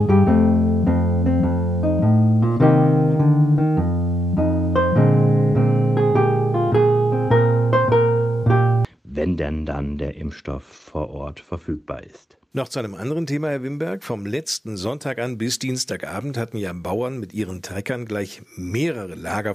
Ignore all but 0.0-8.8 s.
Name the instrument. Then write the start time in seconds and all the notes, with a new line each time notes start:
hollow-body jazz guitar
Already playing: D3 G#3 G#4
0.09 G2 G4
0.27 F2 A3 C4
0.86 F2 C4
1.26 C4
1.43 F2
1.83 D#4
2.02 A2
2.42 A#2
2.60 C3 D#3 A#3 D#4 G4
3.19 D3
3.58 D#3
3.77 F2
4.37 F2 D#4
4.76 C5
4.96 A#2 D3 G#3 C4
5.55 A#2 C4
5.97 G#4
6.15 A#2 G4
6.54 F4
6.72 A#2 G#4
7.12 C4
7.30 A#2 A#4
7.73 C5
7.88 A#2 A#4
8.46 A#2 G4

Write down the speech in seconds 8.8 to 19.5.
wenn denn dann der Impfstoff vor Ort verfügbar ist. Noch zu einem anderen Thema, Herr Wimberg. Vom letzten Sonntag an bis Dienstagabend hatten ja Bauern mit ihren Treckern gleich mehrere Lager